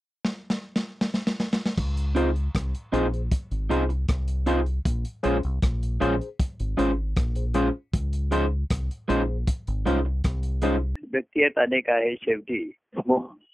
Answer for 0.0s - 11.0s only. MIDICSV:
0, 0, Header, 1, 6, 480
1, 0, Start_track
1, 0, Key_signature, -5, "major"
1, 0, Tempo, 769625
1, 1107, Time_signature, 4, 2, 24, 8
1, 6833, End_track
2, 0, Start_track
2, 0, Title_t, "Tine electric piano"
2, 0, Program_c, 0, 4
2, 1348, Note_on_c, 0, 63, 80
2, 1348, Note_on_c, 0, 65, 76
2, 1349, Note_on_c, 0, 68, 80
2, 1351, Note_on_c, 0, 72, 95
2, 1430, Note_off_c, 0, 65, 0
2, 1431, Note_off_c, 0, 63, 0
2, 1431, Note_off_c, 0, 68, 0
2, 1432, Note_off_c, 0, 72, 0
2, 1827, Note_on_c, 0, 63, 92
2, 1830, Note_on_c, 0, 65, 80
2, 1830, Note_on_c, 0, 72, 94
2, 1831, Note_on_c, 0, 68, 84
2, 1910, Note_off_c, 0, 63, 0
2, 1911, Note_off_c, 0, 65, 0
2, 1911, Note_off_c, 0, 72, 0
2, 1912, Note_off_c, 0, 68, 0
2, 1955, Note_on_c, 0, 68, 36
2, 1955, Note_on_c, 0, 72, 42
2, 1999, Note_off_c, 0, 72, 0
2, 2000, Note_off_c, 0, 68, 0
2, 2310, Note_on_c, 0, 63, 82
2, 2312, Note_on_c, 0, 65, 68
2, 2312, Note_on_c, 0, 68, 71
2, 2314, Note_on_c, 0, 72, 90
2, 2392, Note_off_c, 0, 63, 0
2, 2392, Note_off_c, 0, 65, 0
2, 2393, Note_off_c, 0, 68, 0
2, 2393, Note_off_c, 0, 72, 0
2, 2787, Note_on_c, 0, 63, 81
2, 2787, Note_on_c, 0, 65, 83
2, 2789, Note_on_c, 0, 68, 79
2, 2790, Note_on_c, 0, 72, 96
2, 2870, Note_off_c, 0, 63, 0
2, 2870, Note_off_c, 0, 65, 0
2, 2871, Note_off_c, 0, 68, 0
2, 2871, Note_off_c, 0, 72, 0
2, 3263, Note_on_c, 0, 61, 84
2, 3263, Note_on_c, 0, 65, 79
2, 3265, Note_on_c, 0, 68, 75
2, 3267, Note_on_c, 0, 72, 91
2, 3347, Note_off_c, 0, 65, 0
2, 3348, Note_off_c, 0, 61, 0
2, 3348, Note_off_c, 0, 68, 0
2, 3350, Note_off_c, 0, 72, 0
2, 3748, Note_on_c, 0, 61, 102
2, 3748, Note_on_c, 0, 65, 84
2, 3749, Note_on_c, 0, 68, 87
2, 3749, Note_on_c, 0, 72, 112
2, 3830, Note_off_c, 0, 61, 0
2, 3830, Note_off_c, 0, 65, 0
2, 3831, Note_off_c, 0, 68, 0
2, 3831, Note_off_c, 0, 72, 0
2, 4224, Note_on_c, 0, 61, 75
2, 4225, Note_on_c, 0, 65, 72
2, 4226, Note_on_c, 0, 68, 66
2, 4227, Note_on_c, 0, 72, 84
2, 4308, Note_off_c, 0, 61, 0
2, 4309, Note_off_c, 0, 65, 0
2, 4309, Note_off_c, 0, 68, 0
2, 4310, Note_off_c, 0, 72, 0
2, 4591, Note_on_c, 0, 68, 41
2, 4593, Note_on_c, 0, 72, 46
2, 4637, Note_off_c, 0, 68, 0
2, 4638, Note_off_c, 0, 72, 0
2, 4707, Note_on_c, 0, 61, 78
2, 4707, Note_on_c, 0, 65, 84
2, 4708, Note_on_c, 0, 68, 72
2, 4708, Note_on_c, 0, 72, 92
2, 4789, Note_off_c, 0, 65, 0
2, 4790, Note_off_c, 0, 61, 0
2, 4790, Note_off_c, 0, 68, 0
2, 4790, Note_off_c, 0, 72, 0
2, 5188, Note_on_c, 0, 63, 83
2, 5188, Note_on_c, 0, 65, 77
2, 5189, Note_on_c, 0, 68, 80
2, 5190, Note_on_c, 0, 72, 96
2, 5270, Note_off_c, 0, 63, 0
2, 5270, Note_off_c, 0, 65, 0
2, 5270, Note_off_c, 0, 68, 0
2, 5271, Note_off_c, 0, 72, 0
2, 5667, Note_on_c, 0, 63, 90
2, 5669, Note_on_c, 0, 65, 83
2, 5670, Note_on_c, 0, 72, 103
2, 5672, Note_on_c, 0, 68, 82
2, 5750, Note_off_c, 0, 63, 0
2, 5750, Note_off_c, 0, 65, 0
2, 5751, Note_off_c, 0, 72, 0
2, 5752, Note_off_c, 0, 68, 0
2, 6150, Note_on_c, 0, 63, 80
2, 6151, Note_on_c, 0, 65, 70
2, 6153, Note_on_c, 0, 68, 68
2, 6153, Note_on_c, 0, 72, 89
2, 6231, Note_off_c, 0, 63, 0
2, 6231, Note_off_c, 0, 65, 0
2, 6232, Note_off_c, 0, 68, 0
2, 6233, Note_off_c, 0, 72, 0
2, 6629, Note_on_c, 0, 63, 83
2, 6631, Note_on_c, 0, 65, 78
2, 6631, Note_on_c, 0, 72, 94
2, 6632, Note_on_c, 0, 68, 75
2, 6710, Note_off_c, 0, 63, 0
2, 6711, Note_off_c, 0, 65, 0
2, 6711, Note_off_c, 0, 72, 0
2, 6712, Note_off_c, 0, 68, 0
2, 6833, End_track
3, 0, Start_track
3, 0, Title_t, "Clean electric guitar"
3, 0, Program_c, 1, 27
3, 1340, Note_on_c, 1, 60, 83
3, 1345, Note_on_c, 1, 65, 79
3, 1349, Note_on_c, 1, 68, 86
3, 1353, Note_on_c, 1, 72, 83
3, 1420, Note_off_c, 1, 60, 0
3, 1422, Note_off_c, 1, 65, 0
3, 1425, Note_off_c, 1, 68, 0
3, 1426, Note_off_c, 1, 72, 0
3, 1823, Note_on_c, 1, 60, 82
3, 1827, Note_on_c, 1, 65, 84
3, 1832, Note_on_c, 1, 68, 82
3, 1835, Note_on_c, 1, 72, 85
3, 1902, Note_off_c, 1, 60, 0
3, 1903, Note_off_c, 1, 65, 0
3, 1906, Note_off_c, 1, 68, 0
3, 1908, Note_off_c, 1, 72, 0
3, 2304, Note_on_c, 1, 60, 74
3, 2308, Note_on_c, 1, 65, 85
3, 2311, Note_on_c, 1, 68, 96
3, 2315, Note_on_c, 1, 72, 95
3, 2382, Note_off_c, 1, 60, 0
3, 2384, Note_off_c, 1, 65, 0
3, 2385, Note_off_c, 1, 68, 0
3, 2387, Note_off_c, 1, 72, 0
3, 2784, Note_on_c, 1, 60, 75
3, 2788, Note_on_c, 1, 65, 91
3, 2792, Note_on_c, 1, 68, 94
3, 2794, Note_on_c, 1, 72, 82
3, 2862, Note_off_c, 1, 60, 0
3, 2864, Note_off_c, 1, 65, 0
3, 2866, Note_off_c, 1, 68, 0
3, 2867, Note_off_c, 1, 72, 0
3, 3265, Note_on_c, 1, 56, 77
3, 3270, Note_on_c, 1, 61, 82
3, 3273, Note_on_c, 1, 65, 86
3, 3276, Note_on_c, 1, 72, 81
3, 3342, Note_off_c, 1, 56, 0
3, 3345, Note_off_c, 1, 61, 0
3, 3346, Note_off_c, 1, 65, 0
3, 3348, Note_off_c, 1, 72, 0
3, 3744, Note_on_c, 1, 56, 77
3, 3748, Note_on_c, 1, 61, 81
3, 3752, Note_on_c, 1, 65, 86
3, 3755, Note_on_c, 1, 72, 83
3, 3822, Note_off_c, 1, 56, 0
3, 3824, Note_off_c, 1, 61, 0
3, 3826, Note_off_c, 1, 65, 0
3, 3827, Note_off_c, 1, 72, 0
3, 4223, Note_on_c, 1, 56, 75
3, 4228, Note_on_c, 1, 61, 82
3, 4231, Note_on_c, 1, 65, 84
3, 4235, Note_on_c, 1, 72, 93
3, 4301, Note_off_c, 1, 56, 0
3, 4304, Note_off_c, 1, 61, 0
3, 4305, Note_off_c, 1, 65, 0
3, 4307, Note_off_c, 1, 72, 0
3, 4705, Note_on_c, 1, 56, 80
3, 4710, Note_on_c, 1, 61, 88
3, 4713, Note_on_c, 1, 65, 77
3, 4716, Note_on_c, 1, 72, 96
3, 4782, Note_off_c, 1, 56, 0
3, 4785, Note_off_c, 1, 61, 0
3, 4786, Note_off_c, 1, 65, 0
3, 4788, Note_off_c, 1, 72, 0
3, 5184, Note_on_c, 1, 56, 78
3, 5188, Note_on_c, 1, 61, 84
3, 5192, Note_on_c, 1, 65, 87
3, 5195, Note_on_c, 1, 72, 103
3, 5261, Note_off_c, 1, 56, 0
3, 5264, Note_off_c, 1, 61, 0
3, 5266, Note_off_c, 1, 65, 0
3, 5267, Note_off_c, 1, 72, 0
3, 5663, Note_on_c, 1, 56, 89
3, 5670, Note_on_c, 1, 61, 90
3, 5672, Note_on_c, 1, 65, 84
3, 5675, Note_on_c, 1, 72, 84
3, 5741, Note_off_c, 1, 56, 0
3, 5744, Note_off_c, 1, 61, 0
3, 5746, Note_off_c, 1, 65, 0
3, 5747, Note_off_c, 1, 72, 0
3, 6147, Note_on_c, 1, 56, 81
3, 6151, Note_on_c, 1, 61, 86
3, 6154, Note_on_c, 1, 65, 84
3, 6159, Note_on_c, 1, 72, 97
3, 6223, Note_off_c, 1, 56, 0
3, 6225, Note_off_c, 1, 61, 0
3, 6227, Note_off_c, 1, 65, 0
3, 6229, Note_off_c, 1, 72, 0
3, 6623, Note_on_c, 1, 56, 80
3, 6628, Note_on_c, 1, 61, 83
3, 6631, Note_on_c, 1, 65, 94
3, 6634, Note_on_c, 1, 72, 84
3, 6701, Note_off_c, 1, 56, 0
3, 6704, Note_off_c, 1, 61, 0
3, 6705, Note_off_c, 1, 65, 0
3, 6706, Note_off_c, 1, 72, 0
3, 6833, End_track
4, 0, Start_track
4, 0, Title_t, "Fingered electric bass"
4, 0, Program_c, 2, 33
4, 1109, Note_on_c, 2, 37, 101
4, 1540, Note_off_c, 2, 37, 0
4, 1589, Note_on_c, 2, 36, 80
4, 1698, Note_off_c, 2, 36, 0
4, 1829, Note_on_c, 2, 34, 80
4, 2044, Note_off_c, 2, 34, 0
4, 2191, Note_on_c, 2, 32, 77
4, 2296, Note_off_c, 2, 32, 0
4, 2308, Note_on_c, 2, 36, 79
4, 2524, Note_off_c, 2, 36, 0
4, 2551, Note_on_c, 2, 36, 85
4, 2981, Note_off_c, 2, 36, 0
4, 3028, Note_on_c, 2, 34, 100
4, 3138, Note_off_c, 2, 34, 0
4, 3275, Note_on_c, 2, 34, 72
4, 3381, Note_off_c, 2, 34, 0
4, 3396, Note_on_c, 2, 36, 76
4, 3499, Note_off_c, 2, 36, 0
4, 3511, Note_on_c, 2, 34, 83
4, 3725, Note_off_c, 2, 34, 0
4, 3754, Note_on_c, 2, 34, 83
4, 3861, Note_off_c, 2, 34, 0
4, 4116, Note_on_c, 2, 32, 70
4, 4219, Note_off_c, 2, 32, 0
4, 4233, Note_on_c, 2, 32, 82
4, 4446, Note_off_c, 2, 32, 0
4, 4470, Note_on_c, 2, 34, 81
4, 4795, Note_off_c, 2, 34, 0
4, 4951, Note_on_c, 2, 37, 100
4, 5380, Note_off_c, 2, 37, 0
4, 5430, Note_on_c, 2, 36, 84
4, 5539, Note_off_c, 2, 36, 0
4, 5674, Note_on_c, 2, 34, 88
4, 5886, Note_off_c, 2, 34, 0
4, 6036, Note_on_c, 2, 32, 81
4, 6139, Note_off_c, 2, 32, 0
4, 6155, Note_on_c, 2, 36, 83
4, 6367, Note_off_c, 2, 36, 0
4, 6392, Note_on_c, 2, 36, 91
4, 6821, Note_off_c, 2, 36, 0
4, 6833, End_track
5, 0, Start_track
5, 0, Title_t, "Muted clean electric guitar strokes"
5, 2427, Note_on_c, 9, 29, 41
5, 2490, Note_off_c, 9, 29, 0
5, 6269, Note_on_c, 9, 29, 38
5, 6331, Note_off_c, 9, 29, 0
5, 6833, End_track
6, 0, Start_track
6, 0, Title_t, "Drums"
6, 153, Note_on_c, 9, 38, 58
6, 215, Note_off_c, 9, 38, 0
6, 312, Note_on_c, 9, 38, 62
6, 374, Note_off_c, 9, 38, 0
6, 472, Note_on_c, 9, 38, 71
6, 535, Note_off_c, 9, 38, 0
6, 631, Note_on_c, 9, 38, 73
6, 693, Note_off_c, 9, 38, 0
6, 710, Note_on_c, 9, 38, 69
6, 772, Note_off_c, 9, 38, 0
6, 791, Note_on_c, 9, 38, 76
6, 854, Note_off_c, 9, 38, 0
6, 872, Note_on_c, 9, 38, 74
6, 934, Note_off_c, 9, 38, 0
6, 953, Note_on_c, 9, 38, 89
6, 1015, Note_off_c, 9, 38, 0
6, 1033, Note_on_c, 9, 38, 79
6, 1095, Note_off_c, 9, 38, 0
6, 1107, Note_on_c, 9, 36, 110
6, 1107, Note_on_c, 9, 49, 82
6, 1170, Note_off_c, 9, 36, 0
6, 1170, Note_off_c, 9, 49, 0
6, 1229, Note_on_c, 9, 42, 58
6, 1291, Note_off_c, 9, 42, 0
6, 1348, Note_on_c, 9, 42, 69
6, 1410, Note_off_c, 9, 42, 0
6, 1471, Note_on_c, 9, 42, 35
6, 1533, Note_off_c, 9, 42, 0
6, 1589, Note_on_c, 9, 36, 99
6, 1589, Note_on_c, 9, 42, 80
6, 1596, Note_on_c, 9, 37, 112
6, 1651, Note_off_c, 9, 36, 0
6, 1652, Note_off_c, 9, 42, 0
6, 1659, Note_off_c, 9, 37, 0
6, 1713, Note_on_c, 9, 42, 45
6, 1775, Note_off_c, 9, 42, 0
6, 1831, Note_on_c, 9, 42, 71
6, 1893, Note_off_c, 9, 42, 0
6, 1956, Note_on_c, 9, 42, 31
6, 2018, Note_off_c, 9, 42, 0
6, 2067, Note_on_c, 9, 42, 97
6, 2068, Note_on_c, 9, 36, 109
6, 2129, Note_off_c, 9, 42, 0
6, 2130, Note_off_c, 9, 36, 0
6, 2192, Note_on_c, 9, 42, 44
6, 2254, Note_off_c, 9, 42, 0
6, 2314, Note_on_c, 9, 42, 58
6, 2377, Note_off_c, 9, 42, 0
6, 2432, Note_on_c, 9, 42, 33
6, 2494, Note_off_c, 9, 42, 0
6, 2547, Note_on_c, 9, 42, 73
6, 2549, Note_on_c, 9, 36, 103
6, 2553, Note_on_c, 9, 37, 103
6, 2610, Note_off_c, 9, 42, 0
6, 2611, Note_off_c, 9, 36, 0
6, 2616, Note_off_c, 9, 37, 0
6, 2667, Note_on_c, 9, 42, 52
6, 2730, Note_off_c, 9, 42, 0
6, 2785, Note_on_c, 9, 42, 71
6, 2847, Note_off_c, 9, 42, 0
6, 2908, Note_on_c, 9, 42, 30
6, 2970, Note_off_c, 9, 42, 0
6, 3027, Note_on_c, 9, 42, 85
6, 3028, Note_on_c, 9, 36, 114
6, 3090, Note_off_c, 9, 36, 0
6, 3090, Note_off_c, 9, 42, 0
6, 3148, Note_on_c, 9, 42, 55
6, 3210, Note_off_c, 9, 42, 0
6, 3265, Note_on_c, 9, 42, 63
6, 3328, Note_off_c, 9, 42, 0
6, 3388, Note_on_c, 9, 42, 31
6, 3451, Note_off_c, 9, 42, 0
6, 3507, Note_on_c, 9, 42, 81
6, 3508, Note_on_c, 9, 36, 111
6, 3514, Note_on_c, 9, 37, 107
6, 3569, Note_off_c, 9, 42, 0
6, 3571, Note_off_c, 9, 36, 0
6, 3576, Note_off_c, 9, 37, 0
6, 3635, Note_on_c, 9, 42, 47
6, 3697, Note_off_c, 9, 42, 0
6, 3753, Note_on_c, 9, 42, 73
6, 3815, Note_off_c, 9, 42, 0
6, 3875, Note_on_c, 9, 42, 30
6, 3937, Note_off_c, 9, 42, 0
6, 3988, Note_on_c, 9, 36, 111
6, 3989, Note_on_c, 9, 42, 100
6, 4051, Note_off_c, 9, 36, 0
6, 4052, Note_off_c, 9, 42, 0
6, 4113, Note_on_c, 9, 42, 48
6, 4176, Note_off_c, 9, 42, 0
6, 4233, Note_on_c, 9, 42, 69
6, 4295, Note_off_c, 9, 42, 0
6, 4466, Note_on_c, 9, 42, 74
6, 4469, Note_on_c, 9, 36, 103
6, 4473, Note_on_c, 9, 37, 109
6, 4529, Note_off_c, 9, 42, 0
6, 4531, Note_off_c, 9, 36, 0
6, 4535, Note_off_c, 9, 37, 0
6, 4586, Note_on_c, 9, 42, 46
6, 4649, Note_off_c, 9, 42, 0
6, 4703, Note_on_c, 9, 42, 64
6, 4766, Note_off_c, 9, 42, 0
6, 4949, Note_on_c, 9, 36, 111
6, 4949, Note_on_c, 9, 42, 94
6, 5011, Note_off_c, 9, 36, 0
6, 5011, Note_off_c, 9, 42, 0
6, 5069, Note_on_c, 9, 42, 56
6, 5132, Note_off_c, 9, 42, 0
6, 5187, Note_on_c, 9, 42, 69
6, 5250, Note_off_c, 9, 42, 0
6, 5427, Note_on_c, 9, 42, 83
6, 5429, Note_on_c, 9, 36, 106
6, 5434, Note_on_c, 9, 37, 102
6, 5490, Note_off_c, 9, 42, 0
6, 5492, Note_off_c, 9, 36, 0
6, 5496, Note_off_c, 9, 37, 0
6, 5556, Note_on_c, 9, 42, 42
6, 5619, Note_off_c, 9, 42, 0
6, 5673, Note_on_c, 9, 42, 72
6, 5735, Note_off_c, 9, 42, 0
6, 5909, Note_on_c, 9, 36, 109
6, 5909, Note_on_c, 9, 42, 103
6, 5971, Note_off_c, 9, 36, 0
6, 5971, Note_off_c, 9, 42, 0
6, 6033, Note_on_c, 9, 42, 46
6, 6095, Note_off_c, 9, 42, 0
6, 6153, Note_on_c, 9, 42, 59
6, 6216, Note_off_c, 9, 42, 0
6, 6386, Note_on_c, 9, 42, 74
6, 6389, Note_on_c, 9, 36, 94
6, 6392, Note_on_c, 9, 37, 94
6, 6449, Note_off_c, 9, 42, 0
6, 6452, Note_off_c, 9, 36, 0
6, 6455, Note_off_c, 9, 37, 0
6, 6504, Note_on_c, 9, 42, 47
6, 6567, Note_off_c, 9, 42, 0
6, 6621, Note_on_c, 9, 42, 65
6, 6684, Note_off_c, 9, 42, 0
6, 6833, End_track
0, 0, End_of_file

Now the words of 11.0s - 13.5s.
व्यक्ती आहेत अनेक आहे शेवटी. हो.